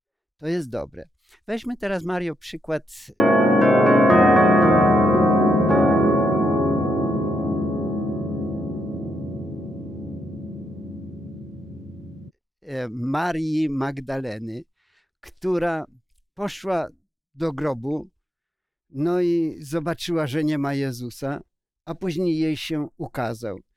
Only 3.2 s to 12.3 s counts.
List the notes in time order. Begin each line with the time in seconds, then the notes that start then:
Already playing: A#3 G#4 C#5
3.61 G#3 F#4 C5
3.86 C#5
4.10 F3 D#5
4.36 C#5
4.62 D#3 C5
5.15 F#3
5.69 C#4 G#4 C#5